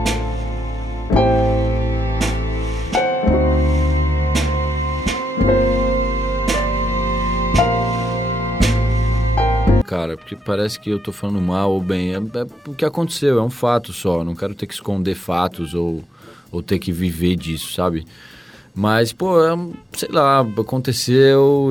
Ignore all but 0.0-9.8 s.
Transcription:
Already playing: upright bass A1, cello section D3 A3 C4 F4 A4, grand piano A3 C4 D4 F4 C5 F5 A5
0.05 brush sweep, snare, hi-hat pedal
1.10 upright bass A1, cello section E3 G4 A4, grand piano A3 C4 E4, brush sweep
1.16 grand piano G4 C5 G5
2.21 brush sweep, snare, hi-hat pedal
2.92 grand piano F#5, muted upright bass stroke, snare
2.97 grand piano C5
3.23 grand piano A3 C4
3.27 upright bass D2, cello section D#3 F#4 C5, grand piano D#4, brush sweep
3.34 grand piano F#4
4.35 brush sweep, snare, hi-hat pedal
5.06 muted upright bass stroke, snare
5.37 upright bass G1, grand piano A#3 C4
5.41 cello section F3 A#3 G4, grand piano F4, brush sweep
5.47 grand piano F4 A#4 C5
6.48 brush sweep, snare, hi-hat pedal
6.54 grand piano D5
7.54 upright bass A#1, brush sweep, snare
7.58 grand piano A#4 F5
8.60 upright bass A1, brush sweep, snare, hi-hat pedal
9.37 grand piano A#4 G5
9.67 upright bass G1, grand piano A#3 C4 F4 A#4, cello section A#4, brush sweep

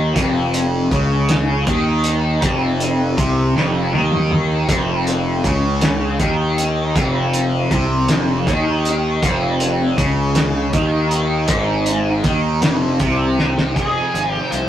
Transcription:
Already playing: picked electric bass D#2, distorted electric guitar D#3
0.15 picked electric bass F1, distorted electric guitar F2, kick, closed hi-hat
0.54 closed hi-hat
0.91 picked electric bass C#2, distorted electric guitar C#3, kick, closed hi-hat
1.29 snare, closed hi-hat
1.67 picked electric bass D#2, distorted electric guitar D#3, kick, closed hi-hat
2.04 closed hi-hat
2.41 picked electric bass F1, distorted electric guitar F2, kick, closed hi-hat
2.80 closed hi-hat
3.17 picked electric bass C2, distorted electric guitar C3, kick, closed hi-hat
3.55 picked electric bass F1, distorted electric guitar F2, snare
3.93 picked electric bass D#2, distorted electric guitar D#3, high tom
4.12 mid tom
4.31 mid tom
4.68 picked electric bass F1, distorted electric guitar F2, kick, closed hi-hat
5.07 closed hi-hat
5.44 picked electric bass C#2, distorted electric guitar C#3, kick, closed hi-hat
5.81 snare, closed hi-hat
6.20 picked electric bass D#2, distorted electric guitar D#3, kick, closed hi-hat
6.58 closed hi-hat
6.95 picked electric bass F1, distorted electric guitar F2, kick, closed hi-hat
7.34 closed hi-hat
7.71 picked electric bass C2, distorted electric guitar C3, kick, closed hi-hat
8.08 picked electric bass F1, distorted electric guitar F2, snare, closed hi-hat
8.47 picked electric bass D#2, distorted electric guitar D#3, kick, closed hi-hat
8.85 closed hi-hat
9.22 picked electric bass F1, distorted electric guitar F2, kick, closed hi-hat
9.60 closed hi-hat
9.97 picked electric bass C#2, distorted electric guitar C#3, kick, closed hi-hat
10.35 snare, closed hi-hat
10.73 picked electric bass D#2, distorted electric guitar D#3, kick, closed hi-hat
11.11 closed hi-hat
11.48 picked electric bass G#1, distorted electric guitar G#2, kick, closed hi-hat
11.86 closed hi-hat
12.24 picked electric bass D#2, distorted electric guitar D#3, kick, closed hi-hat
12.61 picked electric bass F1, distorted electric guitar F2, snare, closed hi-hat
13.00 picked electric bass C2, distorted electric guitar C3, kick, closed hi-hat
13.39 snare
13.58 snare
13.74 picked electric bass F1, distorted electric guitar F2 C3 F3, lead electric guitar G#4, kick, closed hi-hat
14.14 picked electric bass G#1, closed hi-hat
14.30 lead electric guitar G4
14.51 picked electric bass C2, lead electric guitar C5, closed hi-hat

